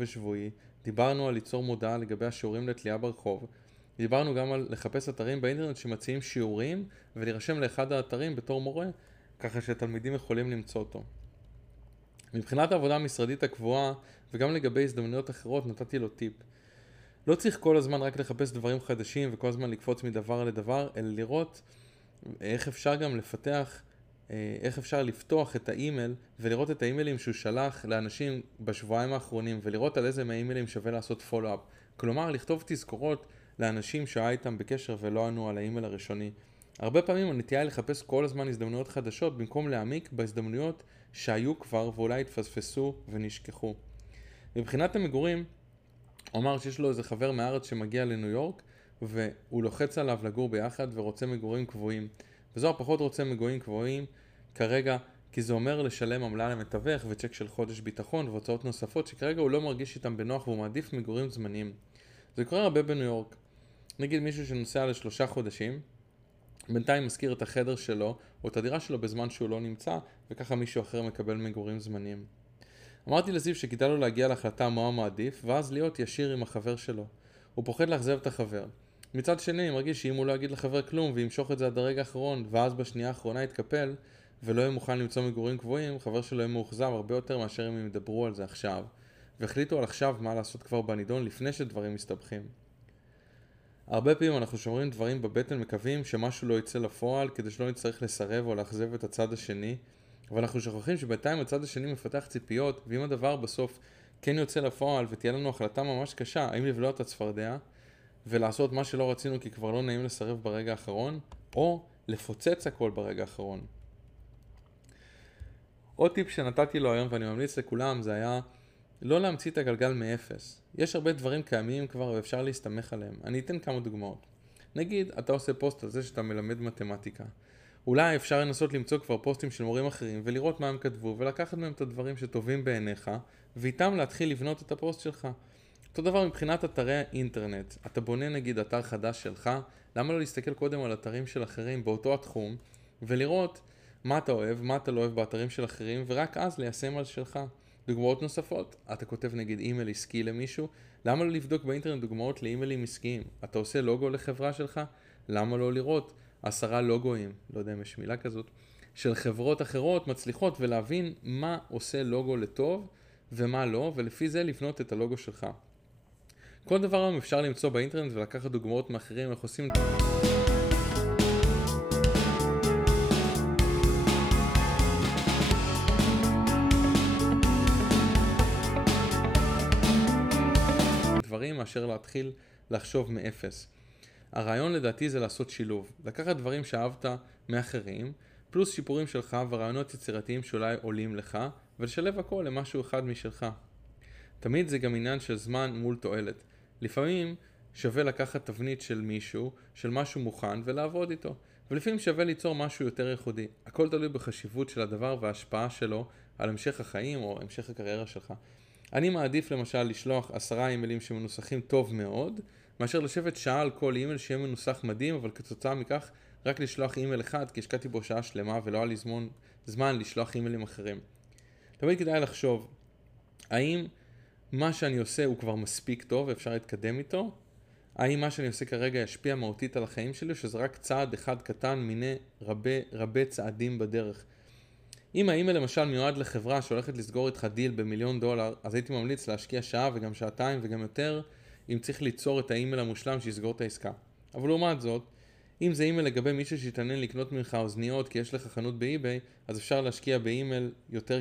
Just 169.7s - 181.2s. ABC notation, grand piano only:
X:1
M:4/4
L:1/8
Q:"Swing 16ths" 1/4=125
K:C#phr
V:1 name="Grand piano"
z8 | z8 | z4 z g ^e2 | [K:F#dor] z8 |
z8 | z8 |]
V:2 name="Grand piano"
[E,G,B,F] [E,G,B,G] [E,G,B,G] [E,G,B,E] [E,G,B,E] [E,G,B,F] [E,G,B,F] [E,A,DF]- | [E,A,DF] [E,A,DF] [E,A,DF] [E,A,DA] [E,A,DG] [E,A,DF] [E,A,DF] [E,A,DF] | [^E,B,CG] [E,B,CG] [E,B,CG] [E,B,CG] [E,B,CG] [E,B,CG] [E,B,CG] [E,B,CG] | [K:F#dor] [F,A,CA] [F,A,CA] [F,A,CA] [F,A,CE] [F,A,CA] [F,A,CA] [F,A,CA] [F,A,CA] |
[F,A,CA] [F,A,CA] [F,A,CA] [F,A,CA] [F,A,CA] [F,A,CG] [F,A,CA] [F,A,CA] | [F,A,=DA] [F,A,DA] [F,A,DA] [F,A,DA] [F,A,DA] [F,A,DA] [F,A,DA] [F,A,DA] |]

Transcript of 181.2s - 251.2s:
דברים מאשר להתחיל לחשוב מאפס. הרעיון לדעתי זה לעשות שילוב, לקחת דברים שאהבת מאחרים, פלוס שיפורים שלך ורעיונות יצירתיים שאולי עולים לך, ולשלב הכל למשהו אחד משלך. תמיד זה גם עניין של זמן מול תועלת. לפעמים שווה לקחת תבנית של מישהו, של משהו מוכן, ולעבוד איתו. ולפעמים שווה ליצור משהו יותר ייחודי. הכל תלוי בחשיבות של הדבר וההשפעה שלו על המשך החיים או המשך הקריירה שלך. אני מעדיף למשל לשלוח עשרה אימיילים שמנוסחים טוב מאוד, מאשר לשבת שעה על כל אימייל שיהיה מנוסח מדהים, אבל כתוצאה מכך רק לשלוח אימייל אחד, כי השקעתי בו שעה שלמה ולא היה לי זמן, זמן לשלוח אימיילים אחרים. תמיד כדאי לחשוב, האם מה שאני עושה הוא כבר מספיק טוב ואפשר להתקדם איתו? האם מה שאני עושה כרגע ישפיע מהותית על החיים שלי, שזה רק צעד אחד קטן מיני הרבה, הרבה צעדים בדרך? אם האימייל למשל מיועד לחברה שהולכת לסגור איתך דיל במיליון דולר, אז הייתי ממליץ להשקיע שעה וגם שעתיים וגם יותר, אם צריך ליצור את האימייל המושלם שיסגור את העסקה. אבל לעומת זאת, אם זה אימייל לגבי מישהו שהתעניין לקנות ממך אוזניות כי יש לך חנות ב eBay, אז אפשר להשקיע באימייל יותר